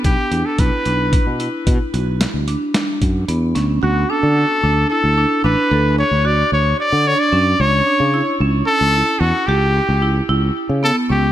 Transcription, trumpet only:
X:1
M:7/4
L:1/16
Q:1/4=111
K:D
V:1 name="Trumpet"
G3 A B6 z16 z2 | F2 A6 A4 B4 c2 d2 c2 d2 c d3 | c6 z2 A4 F2 G6 z4 A2 G2 |]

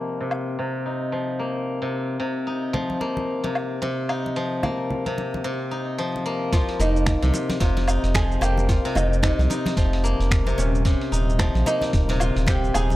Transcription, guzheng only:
X:1
M:4/4
L:1/16
Q:"Swing 16ths" 1/4=111
K:Ebmix
V:1 name="Guzheng" clef=bass
B, C, z2 C, z E2 F,2 B,3 C, z2 | C, z E2 F,2 B,3 C, z2 C, z E2 | F,2 B,3 C, z2 C, z E2 F,2 B,2 | F,2 B,3 C, z2 C, z E2 F,2 B,2- |
B, C, z2 C, z E2 F,2 B,3 C, z2 | C, z E2 F,2 B,3 C, z2 C, z E2 |]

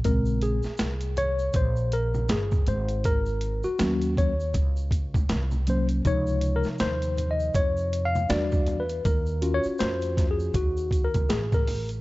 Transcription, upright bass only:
X:1
M:4/4
L:1/16
Q:"Swing 16ths" 1/4=80
K:Bbm
V:1 name="Upright bass" clef=bass
B,,,3 z C,,4 B,,,4 =G,,,2 A,,,2- | A,,,3 z E,,4 D,,4 C,,4 | D,,3 z E,,4 F,,4 =E,,4 | E,,3 z F,,4 E,,4 =A,,,4 |]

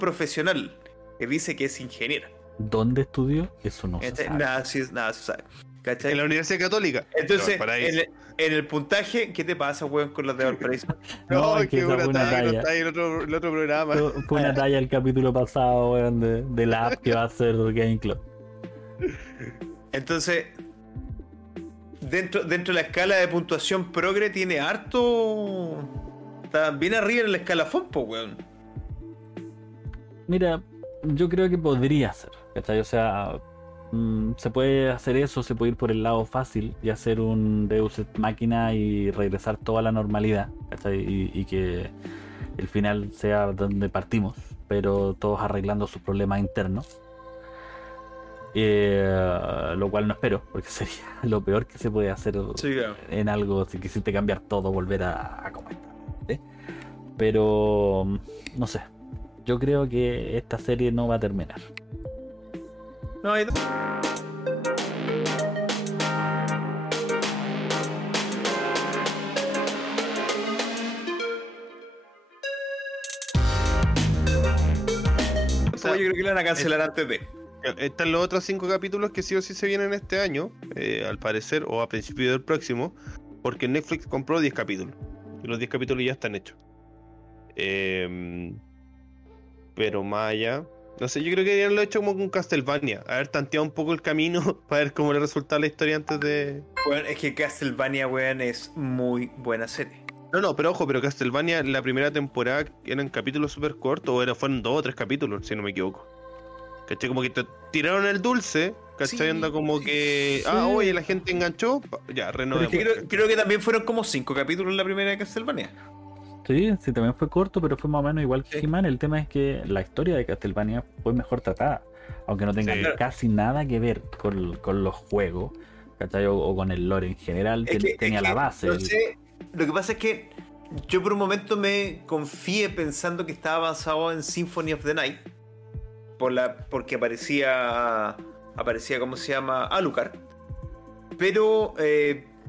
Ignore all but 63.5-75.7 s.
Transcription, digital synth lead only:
X:1
M:4/4
L:1/16
Q:"Swing 16ths" 1/4=98
K:Ab
V:1 name="Digital synth lead"
z6 c c z2 B z e e z2 | z6 B B z8 | z6 d d z2 B z A A z2 | z F B z6 z d6 |
z6 c c z2 B z e e z2 |]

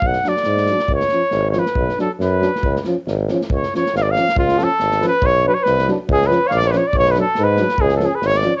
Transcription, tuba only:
X:1
M:2/4
L:1/8
Q:"Swing 16ths" 1/4=140
K:none
V:1 name="Tuba" clef=bass
B,,, z ^G,,2 | ^C,, z ^G,,,2 | B,,, z ^F,,2 | ^C,, z ^G,,,2 |
^C,, z ^G,,,2 | ^C,,2 ^G,,,2 | B,,,2 ^B,,,2 | ^C,,2 ^A,,,2 |
B,,,2 ^G,,2 | ^C,,2 ^G,,,2 |]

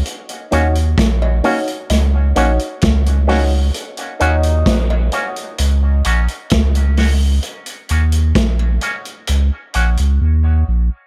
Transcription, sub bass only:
X:1
M:4/4
L:1/16
Q:1/4=65
K:Ebm
V:1 name="Sub bass" clef=bass
z2 E,,2 B,,,2 z2 D,,2 B,,, z D,,4 | z2 E,,2 B,,,2 z2 D,,2 B,,, z D,,4 | z2 E,,2 B,,,2 z2 D,, z B,,, D,, E,,2 B,,, z |]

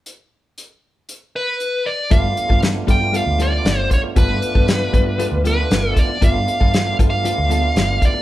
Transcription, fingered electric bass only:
X:1
M:4/4
L:1/16
Q:1/4=117
K:Gmix
V:1 name="Fingered electric bass" clef=bass
z16 | G,,, G,, z G,,3 G,,3 D,,3 G,,,2 z2 | G,,, G,, z G,,3 G,,3 D,,3 G,,,2 z2 | G,,, G,, z G,,3 G,,3 D,,3 G,,,2 z2 |]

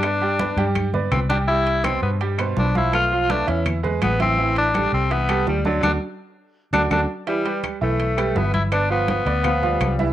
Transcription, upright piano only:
X:1
M:4/4
L:1/8
Q:1/4=166
K:G
V:1 name="Upright piano"
[B,Bd] [G,Gg] [B,Bd] [G,Gg]2 [B,Bd]2 [G,Gg] | [G,Gg]2 [B,,Bc]2 [G,Gg] [B,,Bc]2 [=F,=F=f] | [A,AB] [=F,=F=f] [A,AB] [E,Ee]2 [^G,^GB]2 [E,Ee] | [E,Ee]2 [G,GA]2 [E,Ee] [G,GA]2 [D,Dd] |
[DFA] z4 [DFA] [DFA] z | [E,Ee] [G,GB]2 [E,Ee]2 [G,GB] [E,Ee]2 | [B,Bd] [=F,=F=f]2 [B,Bd] [F,Ff] [F,Ff]2 [E,Ee] |]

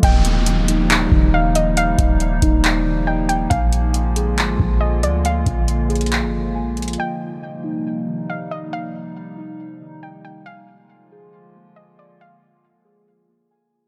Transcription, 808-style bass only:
X:1
M:4/4
L:1/16
Q:1/4=138
K:Eb
V:1 name="808-style bass" clef=bass
E,,,8- E,,,2 E,,,6- | E,,,2 E,,,4 E,,,8- E,,,2 | B,,,8 A,,, B,,, B,,,4 D,,2- | D,,2 B,,,6- B,,, A,,,3- A,,,/2 B,,,3- B,,,/2 |
z16 | z16 | z16 | z16 |]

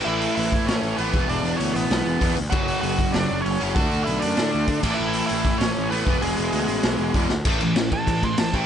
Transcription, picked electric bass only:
X:1
M:4/4
L:1/8
Q:1/4=194
K:A
V:1 name="Picked electric bass" clef=bass
A,,,2 A,,,2 A,,, A,,, A,,, E,,, | E,,, E,,, D,, A,,, B,,, E,,, E,, D,, | F,,,2 F,,,2 F,,, F,,, F,,, F,,, | D,, D,, B,,, F,, A,, D,, D, A,,, |
A,,,2 A,,,2 A,,, A,,, A,,, E,,, | E,,, E,,, D,, A,,, B,,, E,,, E,, D,, | A,,, A,,, A,,, A,,, A,,,2 A,,, A,,, |]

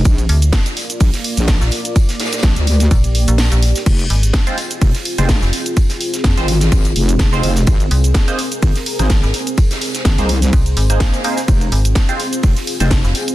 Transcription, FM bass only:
X:1
M:4/4
L:1/16
Q:"Swing 16ths" 1/4=126
K:Fdor
V:1 name="FM bass" clef=bass
z2 D,,2 z8 z B,,, z2 | z8 B,,,3 B,,,2 B,,,2 z | z2 A,,,2 z8 z F,,, z2 | z16 |
z2 C,,2 z8 z A,,, z2 | z8 C,,2 A,,,3 z3 | z2 A,,,2 z8 z F,,, z2 |]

